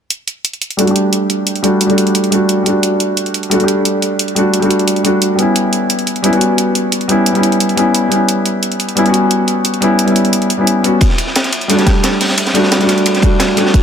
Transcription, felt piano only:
0.77 0.83 G3 medium
0.77 0.85 A3 medium
0.77 0.86 D4 medium
0.77 0.86 F#4 loud
0.84 1.60 G3 medium
0.84 1.61 A3 medium
0.89 1.62 D4 medium
0.89 1.63 G4 medium
1.62 1.85 G3 medium
1.62 1.87 A3 medium
1.62 1.88 D4 medium
1.62 1.88 F#4 loud
1.86 2.28 G3 medium
1.86 2.29 A3 medium
1.91 2.31 D4 medium
1.91 2.32 F#4 medium
2.30 2.61 G3 medium
2.30 2.64 A3 medium
2.30 2.64 D4 medium
2.30 2.65 F#4 medium
2.63 3.48 G3 medium
2.63 3.49 A3 medium
2.67 3.50 D4 medium
2.67 3.51 F#4 medium
3.50 3.55 G3 medium
3.50 3.58 A3 medium
3.50 3.58 D4 medium
3.50 3.59 F#4 loud
3.57 4.33 G3 medium
3.57 4.34 A3 medium
3.61 4.35 D4 medium
3.61 4.36 G4 medium
4.35 4.58 G3 medium
4.35 4.60 A3 medium
4.35 4.61 D4 medium
4.35 4.61 F#4 loud
4.59 5.01 G3 medium
4.59 5.02 A3 medium
4.64 5.03 D4 medium
4.64 5.04 F#4 medium
5.03 5.34 G3 medium
5.03 5.37 A3 medium
5.03 5.37 D4 medium
5.03 5.38 F#4 medium
5.36 6.20 G3 medium
5.36 6.21 B3 medium
5.40 6.23 C#4 medium
5.40 6.24 E4 medium
6.22 6.28 G3 medium
6.22 6.30 B3 medium
6.22 6.31 C#4 medium
6.22 6.32 E4 loud
6.30 7.06 G3 medium
6.30 7.07 B3 medium
6.34 7.08 C#4 medium
6.34 7.09 F#4 medium
7.08 7.30 G3 medium
7.08 7.33 B3 medium
7.08 7.33 C#4 medium
7.08 7.34 E4 loud
7.32 7.74 G3 medium
7.32 7.75 B3 medium
7.36 7.76 C#4 medium
7.36 7.77 E4 medium
7.76 8.07 G3 medium
7.76 8.09 B3 medium
7.76 8.10 C#4 medium
7.76 8.10 E4 medium
8.08 8.93 G3 medium
8.08 8.94 B3 medium
8.13 8.95 C#4 medium
8.13 8.97 E4 medium
8.95 9.01 G3 medium
8.95 9.03 B3 medium
8.95 9.04 C#4 medium
8.95 9.04 E4 loud
9.02 9.78 G3 medium
9.02 9.80 B3 medium
9.07 9.81 C#4 medium
9.07 9.82 F#4 medium
9.80 10.03 G3 medium
9.80 10.05 B3 medium
9.80 10.06 C#4 medium
9.80 10.07 E4 loud
10.05 10.47 G3 medium
10.05 10.48 B3 medium
10.09 10.49 C#4 medium
10.09 10.50 E4 medium
10.57 10.81 G3 medium
10.57 10.82 B3 medium
10.57 10.83 C#4 medium
10.57 10.83 E4 medium
10.83 10.97 G3 medium
10.83 10.97 B3 medium
10.83 10.98 C#4 medium
10.83 10.98 F#4 medium
11.68 11.74 G3 medium
11.68 11.76 A3 medium
11.68 11.77 D4 medium
11.68 11.77 F#4 loud
11.75 12.51 G3 medium
11.75 12.52 A3 medium
11.79 12.53 D4 medium
11.79 12.54 G4 medium
12.53 12.76 G3 medium
12.53 12.78 A3 medium
12.53 12.79 D4 medium
12.53 12.79 F#4 loud
12.77 13.19 G3 medium
12.77 13.20 A3 medium
12.82 13.21 D4 medium
12.82 13.23 F#4 medium
13.21 13.52 G3 medium
13.21 13.55 A3 medium
13.21 13.55 D4 medium
13.21 13.56 F#4 medium
13.54 13.82 G3 medium
13.54 13.82 A3 medium
13.58 13.82 D4 medium
13.58 13.82 F#4 medium

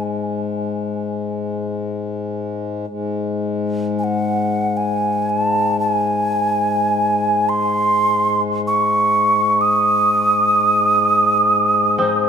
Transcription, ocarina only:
3.99 4.05 G#5 soft
4.04 4.79 F#5 medium
4.77 5.30 G#5 medium
5.30 5.41 G#5 medium
5.41 5.79 A5 medium
5.80 7.51 G#5 medium
7.49 8.41 C6 medium
8.67 9.63 C#6 medium
9.61 12.29 D#6 medium

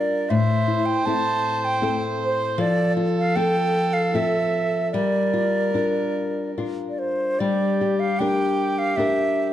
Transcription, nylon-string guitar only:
0.00 0.31 G3 medium
0.00 0.39 D4 soft
0.00 0.39 F4 soft
0.00 0.40 A#4 medium
0.30 2.59 A2 medium
0.68 1.05 E4 medium
1.06 1.81 C4 soft
1.06 1.81 E4 medium
1.06 1.83 A4 medium
1.82 3.35 C4 medium
1.82 2.67 E4 medium
1.82 3.37 A4 medium
2.58 4.97 F3 medium
2.97 3.36 F4 medium
3.36 4.13 C4 medium
3.36 4.14 F4 medium
3.36 4.14 A4 medium
4.14 5.00 C4 medium
4.14 5.33 F4 medium
4.14 5.01 A4 medium
4.94 7.40 G3 medium
5.33 5.73 F4 medium
5.74 6.57 D4 soft
5.74 6.56 F4 soft
5.74 6.58 A#4 soft
6.58 8.20 D4 soft
6.58 7.48 F4 soft
6.58 8.21 A#4 medium
7.40 9.52 G3 medium
7.81 8.19 G4 medium
8.20 8.96 D4 medium
8.20 8.97 G4 medium
8.20 8.98 A#4 medium
8.97 9.52 D4 medium
8.97 9.52 G4 soft
8.97 9.52 A#4 medium

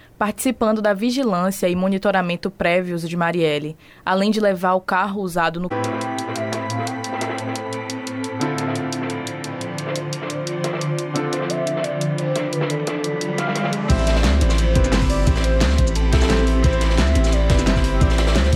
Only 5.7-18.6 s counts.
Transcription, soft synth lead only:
5.70 6.37 G5 loud
6.35 6.71 E5 loud
6.69 6.88 F5 loud
6.87 7.90 G5 loud
11.33 11.51 C5 loud
11.50 11.85 E5 loud
11.84 12.20 D5 loud
12.18 12.54 C5 loud
12.52 12.71 B4 loud
12.69 13.38 A4 medium
13.39 13.70 F5 loud
13.90 14.17 E5 loud
14.16 14.41 D5 medium
14.41 14.73 C5 loud
14.76 15.07 C5 loud
15.10 15.42 D5 medium
15.44 15.76 C5 loud
15.79 15.86 C5 medium
15.95 16.43 A4 medium
16.64 16.96 C5 loud
16.99 17.34 E5 loud
17.33 17.69 D5 loud
17.67 18.03 E5 loud
18.01 18.37 D5 loud
18.36 18.56 C5 loud

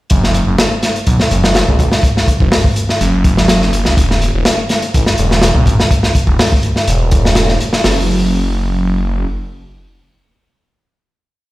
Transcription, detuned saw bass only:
0.11 0.43 F#1 loud
0.47 0.56 F#1 medium
1.07 1.17 B1 loud
1.31 1.63 F#1 medium
1.68 1.77 C#2 medium
1.79 1.89 B1 medium
2.40 2.49 F#1 medium
3.01 3.87 F#1 loud
3.86 3.95 C#2 medium
3.97 4.30 E1 loud
4.34 4.43 E1 medium
4.94 5.04 A1 loud
5.18 5.51 E1 medium
5.55 5.64 B1 medium
5.66 5.76 A1 loud
6.27 6.36 E1 medium
6.88 7.48 E1 loud
7.49 7.58 E1 medium
7.84 9.25 F#1 loud

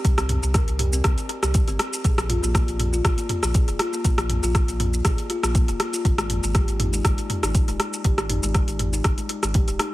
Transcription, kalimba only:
0.18 0.29 C4 medium
0.54 0.67 A#4 medium
0.79 0.92 G4 medium
0.93 0.99 C4 medium
1.43 1.49 G4 medium
1.68 1.79 C4 medium
2.05 2.18 G#4 medium
2.29 2.42 F4 medium
2.43 2.49 A#3 medium
2.54 2.67 A#3 medium
2.93 2.99 F4 medium
3.18 3.28 A#3 medium
3.54 3.67 G#4 medium
3.80 3.92 F4 medium
3.93 3.99 A#3 medium
4.05 4.17 A#3 medium
4.43 4.49 F4 medium
4.68 4.79 A#3 medium
5.05 5.18 G#4 medium
5.30 5.42 F4 medium
5.43 5.49 A#3 medium
5.54 5.67 A#3 medium
5.93 5.99 F4 medium
6.18 6.29 G#3 medium
6.55 6.67 G4 medium
6.79 6.92 D#4 medium
6.93 6.99 G#3 medium
7.05 7.17 G#3 medium
7.43 7.50 D#4 medium
7.68 7.79 G#3 medium
8.05 8.17 G4 medium
8.30 8.42 D#4 medium
8.43 8.49 G#3 medium
8.93 8.99 D#4 medium
9.18 9.29 G#3 medium
9.55 9.68 G4 medium
9.80 9.92 D#4 medium

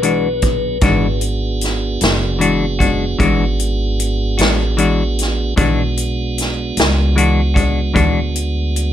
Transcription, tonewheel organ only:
0.00 0.78 F#3 medium
0.00 0.78 B3 medium
0.00 0.78 D4 medium
0.00 0.78 G#4 medium
0.84 5.54 B3 medium
0.84 5.54 D4 medium
0.84 5.55 F#4 medium
0.84 5.55 G#4 medium
5.57 8.93 G#3 medium
5.57 8.93 B3 medium
5.57 8.93 D4 medium
5.57 8.93 F#4 medium

